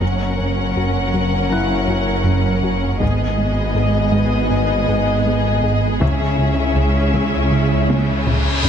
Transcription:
Already playing: F#6 A#6
0.01 F#1 F#2 F#3 A#3 C#4 A#4 F#5
0.39 F#2
0.76 F#2 F#4
1.14 F#2 F#3
1.50 F#2 E4 F#6
1.88 F#2 F#4
2.24 F#2 F#3
2.63 F#2 F#4
3.00 G#1 G#2 G#3 B3 G#4 D#5, taiko
3.38 G#2
3.75 G#2 G#4
4.12 G#2 G#3, taiko
4.50 G#2
4.88 G#2 G#4
5.25 G#2 G#3
5.63 G#2 G#4
6.00 C#2 C#3 G#3 C#4 E4 E5, taiko, reverse cymbal
6.39 C#2
6.76 C#2 C#4
7.14 C#2 C#3, taiko
7.51 C#2
7.89 C#2 C#4, taiko high
8.27 C#2 C#3, taiko low-mid
8.64 C#2 C#4, taiko low

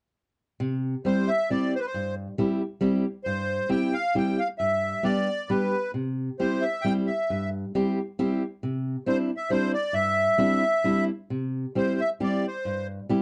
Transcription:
0.60 C3
1.05 G3 C4 E4 G4 C5
1.28 E5
1.50 G3 C4 E4 G4 D5
1.75 C5
1.80 B4
1.86 C5
1.94 G2
2.38 G3 C4 E4 G4
2.81 G3 C4 E4 G4
3.24 G2 C5
3.69 G3 C4 E4 G4 G5
3.94 F5
4.15 G3 C4 E4 G4 G5
4.39 F5
4.58 G2 E5
5.03 G3 B3 D4 G4 D5
5.49 G3 B3 D4 G4 B4
5.94 C3
6.39 G3 C4 E4 G4 C5
6.61 E5
6.81 G3 C4 G5
6.85 E4 G4
7.07 E5
7.30 G2
7.75 G3 C4 E4 G4
8.19 G3 C4 E4 G4
8.63 C3
9.06 G3 C4 D4 E4 C5
9.37 E5
9.50 G3 C4 D4 E4 C5
9.73 D5
9.93 G2 E5
10.38 G3 C4 D4 E4
10.84 G3 C4 D4 E4
11.30 C3
11.75 G3 C4 E4 G4 C5
12.01 E5
12.20 G3 C4 E4 G4 D5
12.47 C5
12.65 G2
13.09 G3 C4 E4 G4

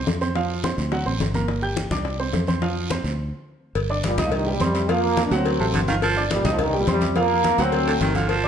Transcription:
Already playing: C4 C5 C6
0.07 F2, high bongo, low bongo, high conga, short guiro
0.21 C4 C5 C6, high bongo, short guiro
0.35 F3 F4 F5, high bongo, high conga, long guiro
0.50 high bongo, high conga
0.64 C4 C5 C6, high bongo, high conga, short guiro
0.78 D2, high conga, short guiro
0.92 F#3 F#4 F#5, high bongo, high conga, long guiro
1.06 A1 C4 C5 C6, high bongo, high conga
1.20 G1, high bongo, low bongo, high conga, short guiro
1.34 A#3 A#4 A#5, high bongo, high conga, short guiro
1.48 high bongo, high conga, long guiro
1.62 G4 G5 G6, high bongo, high conga
1.76 high bongo, high conga, short guiro
1.91 C2 D4 D5 D6, high conga, low conga, short guiro
2.05 high bongo, high conga, long guiro
2.19 C4 C5 C6, high bongo, high conga
2.33 F2, high bongo, low bongo, high conga, short guiro
2.47 C4 C5 C6, high bongo, high conga, short guiro
2.62 F3 F4 F5, high bongo, high conga, long guiro
2.76 high bongo, high conga
2.90 C4 C5 C6, high bongo, high conga, short guiro
3.04 D2, high conga, short guiro
3.75 G1, cowbell, high conga, long guiro
3.90 D4 D5 D6, high conga
4.04 A#2 G3, cowbell, high conga, short guiro
4.18 C2 D#4 D#5 D#6, cowbell, high conga, low conga, short guiro
4.24 A2 F3
4.32 G2 D#3, cowbell, high conga, long guiro
4.46 G3 G4 G5, high conga
4.53 A#2 G3
4.60 F2 C3 G3 C4 C5 C6, cowbell, high conga, short guiro
4.75 cowbell, short guiro
4.89 F3 A#3 F4 F5, cowbell, high conga, long guiro
5.03 high conga
5.17 A#3 A#4 A#5, cowbell, high conga, short guiro
5.26 D4
5.31 D2 F#3 C4 F#4 F#5, cowbell, high conga, short guiro
5.46 cowbell, high conga, long guiro
5.59 A1 C3 A3 A4 A5, high conga
5.74 G1 D3, cowbell, high conga, short guiro
5.88 D#3 F4 F5 F6, high conga, short guiro
6.02 F3, cowbell, high conga, long guiro
6.17 D4 D5 D6, high conga
6.30 A#2 G3, cowbell, high conga, short guiro
6.45 C2 D#4 D#5 D#6, cowbell, high conga, low conga, short guiro
6.52 A2 F3
6.59 G2 D#3, cowbell, high conga, low conga, long guiro
6.73 G3 G4 G5, high conga
6.80 A#2 G3
6.87 F2 C3 G3 C4 C5 C6, cowbell, high conga, short guiro
7.01 cowbell, high conga, short guiro
7.16 F3 A#3 F4 F5, cowbell, high conga, long guiro
7.30 high conga
7.44 A#3 A#4 A#5, cowbell, high conga, short guiro
7.58 D2 F#3 C4 F#4 F#5, cowbell, high conga, short guiro
7.72 cowbell, high conga, long guiro
7.87 D3 A3 A4 A5, high conga
8.01 G1 D#3, cowbell, high conga, short guiro
8.14 D3 F4 F5 F6, high conga, short guiro
8.28 F3, cowbell, high conga, long guiro
8.44 D4 D5 D6, high conga

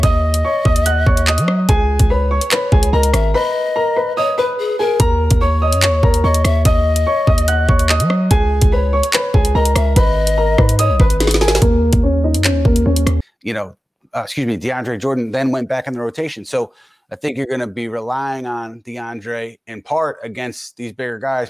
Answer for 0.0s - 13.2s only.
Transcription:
0.03 D#2 D#5 D#6, kick, closed hi-hat
0.34 closed hi-hat
0.45 C#5 C#6
0.65 D#2 D#5 D#6, kick
0.76 closed hi-hat
0.86 F#5 F#6, closed hi-hat
1.07 D#2 C#5 C#6, kick
1.17 closed hi-hat
1.27 D#5 D#6, clap
1.38 F#3, closed hi-hat
1.48 cross-stick
1.69 C#2 G#4 G#5, kick, closed hi-hat
1.99 C#2, kick, closed hi-hat
2.10 B4 C#5 B5
2.31 C#5 C#6
2.41 closed hi-hat
2.51 B4 B5, clap, closed hi-hat
2.72 C#2 G#4 G#5, kick
2.83 closed hi-hat
2.93 C#2 A#4 D#5 A#5
3.03 closed hi-hat
3.13 G#1 E5, cross-stick, closed hi-hat
3.34 B4 D#5 B5
3.76 A#4 A#5
3.96 B4 B5
4.17 C#5 D#5 D#6
4.38 B4 B5
4.58 G#4
4.79 G#4 A#4 G#5
5.00 D#2 A#4 A#5, kick, closed hi-hat
5.31 D#2, kick, closed hi-hat
5.41 C#5 C#6
5.62 D#5 D#6
5.72 F#2, closed hi-hat
5.82 C#5 C#6, clap, closed hi-hat
5.88 D#2
6.03 D#2 A#4 A#5, kick
6.14 closed hi-hat
6.24 D#2 C#5 D#5 C#6
6.34 closed hi-hat
6.45 D#2 E5, cross-stick, closed hi-hat
6.65 D#2 D#5 D#6, kick, closed hi-hat
6.96 closed hi-hat
7.07 C#5 C#6
7.27 D#2 D#5 D#6, kick
7.38 closed hi-hat
7.48 F#5 F#6, closed hi-hat
7.69 D#2 C#5 C#6, kick
7.79 closed hi-hat
7.89 D#5 D#6, clap
8.00 F#3, closed hi-hat
8.10 cross-stick
8.31 C#2 G#4 G#5, kick, closed hi-hat
8.62 C#2, kick, closed hi-hat
8.72 B4 C#5 B5
8.93 C#5 C#6
9.03 closed hi-hat
9.13 B4 B5, clap, closed hi-hat
9.34 C#2 G#4 G#5, kick
9.45 closed hi-hat
9.55 C#2 A#4 D#5 A#5
9.65 closed hi-hat
9.75 C#2 E5, cross-stick, closed hi-hat
9.96 G#1 B4 D#5 B5, kick, closed hi-hat
10.27 closed hi-hat
10.38 A#4 A#5
10.58 G#2 B4 B5, kick, cross-stick
10.69 closed hi-hat
10.79 C#5 D#5 D#6, closed hi-hat
10.89 B1
11.00 G#1 B4 B5, kick
11.10 closed hi-hat
11.20 G#4, snare, closed hi-hat
11.27 snare, closed hi-hat
11.34 snare
11.41 G#4 A#4 G#5, snare
11.48 snare
11.55 snare
11.62 D#2 A#3 A#4, kick, closed hi-hat
11.93 D#2, kick, closed hi-hat
12.03 C#4 C#5
12.24 D#4 D#5
12.34 F#2, closed hi-hat
12.44 C#4 C#5, clap, closed hi-hat
12.50 D#2
12.65 D#2 A#3 A#4, kick
12.76 closed hi-hat
12.86 D#2 C#4 C#5
12.96 closed hi-hat
13.06 D#2, cross-stick, closed hi-hat

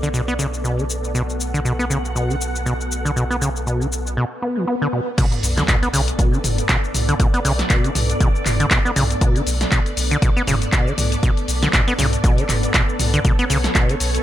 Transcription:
Already playing: B1 B3 A4 D5
0.03 D3, shaker
0.14 B2, shaker
0.28 B3, shaker
0.39 C#3, shaker
0.54 shaker
0.64 B2, shaker
0.78 D3, shaker
0.90 shaker
1.04 shaker
1.15 B2 F#5, shaker
1.30 shaker
1.41 shaker
1.54 D3, shaker
1.65 B2, shaker
1.79 B3, shaker
1.90 C#3, shaker
2.05 shaker
2.15 B2, shaker
2.30 D3, shaker
2.41 shaker
2.56 shaker
2.66 B2, shaker
2.81 shaker
2.92 shaker
3.05 D3, shaker
3.16 B2, shaker
3.30 B3, shaker
3.41 C#3, shaker
3.56 shaker
3.67 B2, shaker
3.81 D3, shaker
3.93 shaker
4.07 shaker
4.17 B2, swell
4.42 B3
4.57 E3
4.67 B3
4.82 D3
4.93 B2
5.18 B2 B3 A4 D5, kick, closed hi-hat, crash, sub drop, shaker
5.32 closed hi-hat, shaker
5.43 B1, open hi-hat, shaker
5.57 D3, snare, closed hi-hat, shaker
5.68 B2, kick, clap, closed hi-hat, shaker
5.83 B3, closed hi-hat, shaker
5.93 B1 C#3, open hi-hat, shaker
6.08 closed hi-hat, shaker
6.19 B2, kick, closed hi-hat, shaker
6.33 D3, shaker
6.44 F#1, mid tom, open hi-hat, shaker
6.58 closed hi-hat, shaker
6.69 B2, kick, clap, closed hi-hat, shaker
6.84 shaker
6.94 B1, mid tom, open hi-hat, shaker
7.09 D3, closed hi-hat, shaker
7.20 B2, kick, closed hi-hat, shaker
7.34 B3, closed hi-hat, shaker
7.45 B1 C#3, open hi-hat, shaker
7.59 snare, closed hi-hat, shaker
7.70 B2, kick, clap, closed hi-hat, shaker
7.84 D3, closed hi-hat, shaker
7.95 B1, mid tom, open hi-hat, shaker
8.10 closed hi-hat, shaker
8.20 B2, kick, closed hi-hat, shaker
8.35 shaker
8.46 F#1, clap, mid tom, open hi-hat, shaker
8.60 D3, closed hi-hat, shaker
8.71 B2, kick, clap, closed hi-hat, shaker
8.85 B3, shaker
8.96 B1 C#3, mid tom, open hi-hat, shaker
9.11 closed hi-hat, shaker
9.21 B2, kick, closed hi-hat, shaker
9.36 D3, closed hi-hat, shaker
9.47 B1, open hi-hat, shaker
9.61 snare, closed hi-hat, shaker
9.72 B2, kick, clap, closed hi-hat, shaker
9.86 closed hi-hat, shaker
9.97 B1, open hi-hat, shaker
10.11 D3, closed hi-hat, shaker
10.22 B2, kick, closed hi-hat, shaker
10.36 B3, shaker
10.47 F#1 C#3, mid tom, open hi-hat, shaker
10.62 closed hi-hat, shaker
10.72 B2, kick, clap, closed hi-hat, shaker
10.87 D3, shaker
10.98 B1, mid tom, open hi-hat, shaker
11.12 closed hi-hat, shaker
11.23 B2, kick, closed hi-hat, shaker
11.37 closed hi-hat, shaker
11.48 B1, open hi-hat, shaker
11.62 D3, snare, closed hi-hat, shaker
11.73 B2, kick, clap, closed hi-hat, shaker
11.88 B3, closed hi-hat, shaker
11.98 B1 C#3, mid tom, open hi-hat, shaker
12.13 closed hi-hat, shaker
12.24 B2, kick, closed hi-hat, shaker
12.38 D3, closed hi-hat, shaker
12.49 F#1, clap, mid tom, open hi-hat, shaker
12.63 closed hi-hat, shaker
12.74 B2, kick, clap, closed hi-hat, shaker
12.89 shaker
12.99 B1, mid tom, open hi-hat, shaker
13.14 D3, closed hi-hat, shaker
13.25 B2 C#5, kick, closed hi-hat, shaker
13.39 B3, closed hi-hat, shaker
13.50 B1 C#3, open hi-hat, shaker
13.64 snare, closed hi-hat, shaker
13.75 B2, kick, clap, closed hi-hat, shaker
13.89 D3, closed hi-hat, shaker
14.00 B1, open hi-hat, shaker
14.15 closed hi-hat, shaker

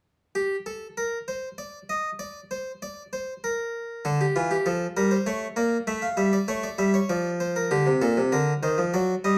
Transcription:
0.35 G4
0.66 A4
0.97 A#4
1.28 C5
1.58 D5
1.89 D#5
2.19 D5
2.51 C5
2.82 D5
3.13 C5
3.44 A#4
4.05 D3 A4
4.21 G4
4.36 E3 F4
4.51 G4
4.66 F3 A4
4.97 G3 A#4
5.11 C5
5.26 A3 C#5
5.56 A#3 D5
5.87 A3 E5
6.02 F5
6.17 G3 E5
6.33 D5
6.48 A3 C#5
6.63 D5
6.78 G3 E5
6.94 C#5
7.09 F3 D5
7.40 C5
7.56 A#4
7.71 D3 G4
7.86 C3
8.02 A#2 A4
8.17 C3
8.32 D3 A#4
8.63 D#3 C5
8.78 F3
8.94 F#3 D5
9.24 G3 D#5

